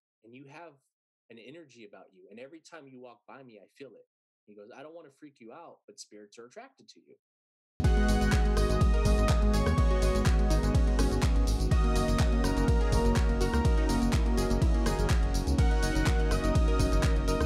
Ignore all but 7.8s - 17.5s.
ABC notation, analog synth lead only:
X:1
M:4/4
L:1/8
Q:1/4=124
K:G#m
V:1 name="Analog synth lead"
f3 d4 c- | c2 z6 | d3 A4 A- | A2 z6 |
f3 d4 d |]